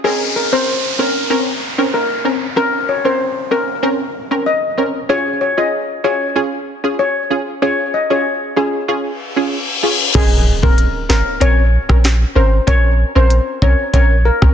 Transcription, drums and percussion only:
10.15 kick, closed hi-hat, crash
10.63 kick
10.78 closed hi-hat
11.10 cross-stick, snare
11.41 closed hi-hat
11.89 kick, cross-stick
12.04 cross-stick, snare, closed hi-hat
12.67 kick, closed hi-hat
13.30 closed hi-hat
13.62 kick
13.94 kick, closed hi-hat
14.42 kick, cross-stick

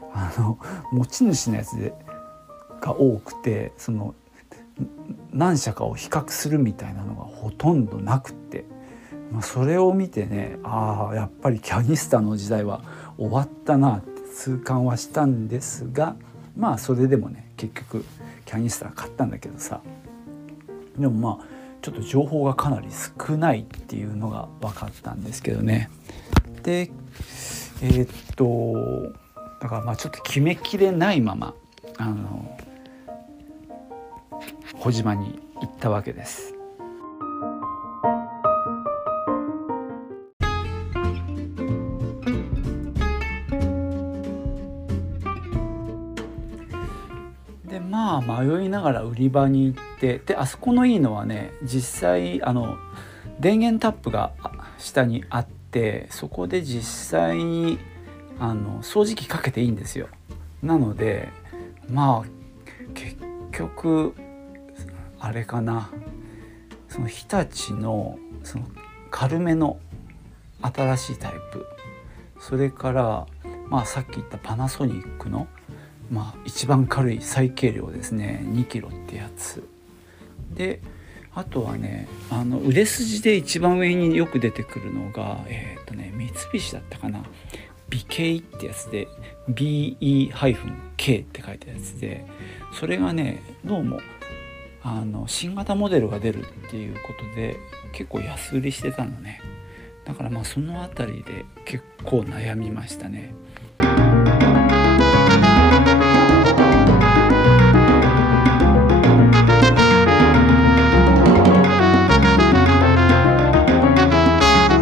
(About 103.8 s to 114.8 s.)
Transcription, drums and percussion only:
103.83 high conga, high timbale, low timbale, claves
103.97 high conga, high timbale
104.12 high conga
104.26 high conga, high timbale
104.40 high conga, high timbale, low timbale, claves
104.55 high conga
104.69 high timbale, claves
104.84 high conga, high timbale
104.99 high conga, low timbale
105.13 high conga, high timbale
105.27 high conga, low conga, high timbale, claves
105.42 high conga, low conga
105.56 high conga, high timbale, low timbale
105.71 high conga, high timbale, claves
105.85 high conga, high timbale
106.00 high conga
106.14 high conga, high timbale, claves
106.29 high conga, high timbale
106.43 high conga, high timbale
106.58 high conga, low timbale
106.72 low conga, claves
106.87 low conga, low timbale
107.01 high conga, high timbale, claves
107.15 high conga, high timbale
107.30 high conga, low timbale
107.44 high conga, high timbale
107.59 high conga, low conga, high timbale, claves
107.74 high conga, low conga
107.88 high conga, high timbale, low timbale
108.02 high timbale, claves
108.17 high conga, high timbale
108.31 high conga
108.46 high conga, high timbale, low timbale, claves
108.60 high conga, high timbale
108.75 high conga
108.89 high conga, high timbale
109.03 high conga, high timbale, low timbale, claves
109.18 high conga
109.33 high timbale, claves
109.47 high conga, high timbale
109.62 high conga, low timbale
109.76 high conga, high timbale
109.91 high conga, low conga, high timbale, claves
110.06 high conga
110.20 high conga, high timbale, low timbale
110.34 high conga, high timbale, claves
110.49 high conga, high timbale
110.59 high conga
110.68 high conga
110.77 high timbale, low timbale, claves
110.92 high timbale
110.97 low conga
111.07 low conga, high timbale
111.16 high timbale
111.26 low conga, low timbale
111.35 low timbale, claves
111.45 low conga, low timbale
111.55 low conga, low timbale
111.64 high timbale, claves
111.79 high conga, high timbale
111.94 high conga
112.08 high conga, high timbale
112.22 high conga, low conga, high timbale, claves
112.37 high conga, low conga
112.51 high conga, high timbale
112.66 high conga, high timbale, claves
112.81 high conga, high timbale
112.95 high conga
113.09 high conga, high timbale, claves
113.39 high conga, high timbale
113.53 high conga, high timbale
113.68 high conga, high timbale, low timbale, claves
113.82 high conga
113.97 high conga, high timbale, claves
114.11 high conga, high timbale
114.26 high conga
114.40 high timbale
114.55 high conga, low conga, high timbale, claves
114.70 high conga, low conga

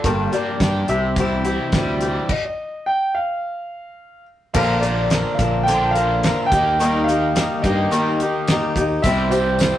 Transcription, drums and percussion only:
0.04 kick, closed hi-hat
0.33 closed hi-hat
0.60 kick, snare, closed hi-hat
0.88 closed hi-hat
1.16 kick, closed hi-hat
1.45 closed hi-hat
1.72 kick, snare, closed hi-hat
2.01 closed hi-hat
2.29 kick, crash
4.54 kick, crash
4.83 closed hi-hat
5.10 snare, closed hi-hat
5.39 kick, closed hi-hat
5.68 closed hi-hat
5.95 closed hi-hat
6.23 snare, closed hi-hat
6.52 kick, closed hi-hat
6.80 closed hi-hat
7.09 closed hi-hat
7.36 snare, closed hi-hat
7.64 kick, closed hi-hat
7.92 closed hi-hat
8.20 closed hi-hat
8.48 snare, closed hi-hat
8.76 kick, closed hi-hat
9.03 kick, closed hi-hat, tambourine
9.31 closed hi-hat, tambourine
9.59 snare, closed hi-hat, tambourine

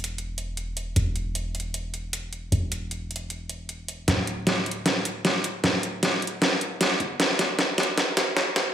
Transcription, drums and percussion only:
0.04 closed hi-hat
0.18 closed hi-hat
0.38 closed hi-hat
0.57 closed hi-hat
0.77 closed hi-hat
0.96 closed hi-hat
1.16 closed hi-hat
1.35 closed hi-hat
1.55 closed hi-hat
1.60 closed hi-hat
1.74 closed hi-hat
1.94 closed hi-hat
2.13 closed hi-hat
2.33 closed hi-hat
2.52 closed hi-hat
2.72 closed hi-hat
2.91 closed hi-hat
3.11 closed hi-hat
3.16 closed hi-hat
3.30 closed hi-hat
3.49 closed hi-hat
3.69 closed hi-hat
3.88 closed hi-hat
4.08 snare, closed hi-hat
4.27 closed hi-hat
4.47 snare, closed hi-hat
4.66 closed hi-hat
4.71 closed hi-hat
4.86 snare, closed hi-hat
5.05 closed hi-hat
5.25 snare, closed hi-hat
5.44 closed hi-hat
5.64 snare, closed hi-hat
5.83 closed hi-hat
6.03 snare, closed hi-hat
6.22 closed hi-hat
6.27 closed hi-hat
6.42 snare, closed hi-hat
6.61 closed hi-hat
6.81 snare, closed hi-hat
7.00 closed hi-hat
7.20 snare, closed hi-hat
7.39 snare, closed hi-hat
7.59 snare, closed hi-hat
7.78 snare, closed hi-hat
7.83 closed hi-hat
7.98 snare, closed hi-hat
8.17 snare, closed hi-hat
8.37 snare, closed hi-hat
8.56 snare, closed hi-hat

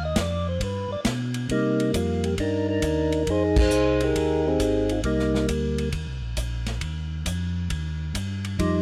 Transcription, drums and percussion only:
0.16 kick, snare, hi-hat pedal, ride
0.60 kick, ride
1.05 kick, snare, hi-hat pedal, ride
1.34 ride
1.49 kick, ride
1.80 ride
1.94 kick, hi-hat pedal, ride
2.24 ride
2.38 kick, ride
2.82 kick, hi-hat pedal, ride
3.12 ride
3.27 kick, ride
3.56 kick, crash
3.71 hi-hat pedal
4.00 ride
4.15 kick, ride
4.60 kick, hi-hat pedal, ride
4.89 ride
5.04 kick, ride
5.19 snare
5.35 snare
5.48 kick, hi-hat pedal, ride
5.78 ride
5.92 kick, ride
6.37 kick, hi-hat pedal, ride
6.66 snare, ride
6.81 kick, ride
7.26 kick, hi-hat pedal, ride
7.70 kick, ride
8.15 kick, hi-hat pedal, ride
8.44 ride
8.59 kick, ride

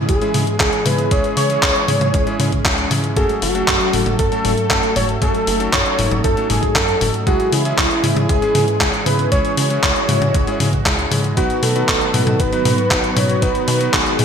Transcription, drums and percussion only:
0.09 kick, closed hi-hat
0.22 closed hi-hat
0.34 open hi-hat, high tom
0.47 closed hi-hat
0.60 kick, clap, closed hi-hat
0.73 closed hi-hat
0.86 open hi-hat, high tom
0.98 closed hi-hat
1.11 kick, closed hi-hat
1.24 closed hi-hat
1.37 open hi-hat
1.50 closed hi-hat
1.63 kick, clap, closed hi-hat
1.76 closed hi-hat
1.88 open hi-hat, high tom
2.01 closed hi-hat, high tom
2.14 kick, closed hi-hat
2.27 closed hi-hat
2.40 open hi-hat, high tom
2.52 kick, closed hi-hat
2.65 kick, clap, closed hi-hat
2.78 closed hi-hat
2.91 open hi-hat, high tom
3.04 closed hi-hat
3.17 kick, closed hi-hat
3.29 closed hi-hat
3.42 open hi-hat
3.55 closed hi-hat
3.68 kick, clap, closed hi-hat
3.81 closed hi-hat
3.93 open hi-hat, high tom
4.06 closed hi-hat, high tom
4.19 kick, closed hi-hat
4.32 closed hi-hat
4.45 open hi-hat, high tom
4.58 closed hi-hat
4.70 kick, clap, closed hi-hat
4.83 closed hi-hat
4.96 open hi-hat, high tom
5.09 closed hi-hat
5.22 kick, closed hi-hat
5.35 closed hi-hat
5.47 open hi-hat
5.60 closed hi-hat
5.73 kick, clap, closed hi-hat
5.86 closed hi-hat
5.99 open hi-hat, high tom
6.11 closed hi-hat, high tom
6.24 kick, closed hi-hat
6.37 closed hi-hat
6.50 open hi-hat, high tom
6.63 kick, closed hi-hat
6.76 kick, clap, closed hi-hat
6.88 closed hi-hat
7.01 open hi-hat, high tom
7.14 closed hi-hat
7.27 kick, closed hi-hat
7.40 closed hi-hat
7.53 open hi-hat
7.65 closed hi-hat
7.78 kick, clap, closed hi-hat
7.91 closed hi-hat
8.04 open hi-hat, high tom
8.17 closed hi-hat, high tom
8.29 kick, closed hi-hat
8.42 closed hi-hat
8.55 open hi-hat, high tom
8.68 closed hi-hat
8.81 kick, clap, closed hi-hat
8.94 closed hi-hat
9.06 open hi-hat, high tom
9.19 closed hi-hat
9.32 kick, closed hi-hat
9.45 closed hi-hat
9.57 open hi-hat
9.70 closed hi-hat
9.83 kick, clap, closed hi-hat
9.96 closed hi-hat
10.09 open hi-hat, high tom
10.22 closed hi-hat, high tom
10.34 kick, closed hi-hat
10.47 closed hi-hat
10.60 open hi-hat, high tom
10.73 kick, closed hi-hat
10.86 kick, clap, closed hi-hat
10.99 closed hi-hat
11.12 open hi-hat, high tom
11.24 closed hi-hat
11.37 kick, closed hi-hat
11.50 closed hi-hat
11.63 open hi-hat
11.76 closed hi-hat
11.88 kick, clap, closed hi-hat
12.01 closed hi-hat
12.14 open hi-hat, high tom
12.27 closed hi-hat, high tom
12.40 kick, closed hi-hat
12.53 closed hi-hat
12.65 open hi-hat, high tom
12.78 closed hi-hat
12.91 kick, clap, closed hi-hat
13.04 closed hi-hat
13.17 open hi-hat, high tom
13.30 closed hi-hat
13.42 kick, closed hi-hat
13.55 closed hi-hat
13.68 open hi-hat
13.81 closed hi-hat
13.93 kick, clap, closed hi-hat
14.06 closed hi-hat
14.19 open hi-hat, high tom

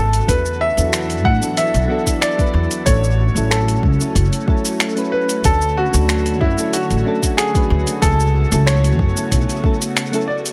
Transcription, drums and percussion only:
0.13 closed hi-hat, shaker
0.28 kick, closed hi-hat, shaker
0.46 shaker
0.78 shaker
0.93 finger snap, closed hi-hat, shaker
1.10 closed hi-hat, shaker
1.25 kick
1.42 shaker
1.57 closed hi-hat, shaker
1.74 closed hi-hat, shaker
2.07 kick, closed hi-hat, shaker
2.22 finger snap, closed hi-hat, shaker
2.39 kick, closed hi-hat, shaker
2.71 closed hi-hat, shaker
2.86 kick, closed hi-hat, shaker
3.04 shaker
3.36 shaker
3.51 finger snap, closed hi-hat, shaker
3.68 closed hi-hat, shaker
3.83 kick
4.01 shaker
4.15 kick, closed hi-hat, shaker
4.33 closed hi-hat, shaker
4.48 kick
4.65 closed hi-hat, shaker
4.80 finger snap, closed hi-hat, shaker
4.97 closed hi-hat, shaker
5.29 closed hi-hat, shaker
5.44 kick, closed hi-hat, shaker
5.61 shaker
5.94 shaker
6.09 finger snap, closed hi-hat, shaker
6.26 closed hi-hat, shaker
6.41 kick
6.58 shaker
6.73 closed hi-hat, shaker
6.91 closed hi-hat, shaker
7.23 kick, closed hi-hat, shaker
7.38 finger snap, closed hi-hat, shaker
7.55 kick, closed hi-hat, shaker
7.87 closed hi-hat, shaker
8.02 kick, closed hi-hat, shaker
8.20 shaker
8.52 closed hi-hat, shaker
8.67 finger snap, closed hi-hat, shaker
8.84 closed hi-hat, shaker
8.99 kick
9.17 shaker
9.31 kick, closed hi-hat, shaker
9.49 closed hi-hat, shaker
9.64 kick
9.82 closed hi-hat, shaker
9.97 finger snap, closed hi-hat, shaker
10.13 closed hi-hat, shaker
10.46 closed hi-hat, shaker

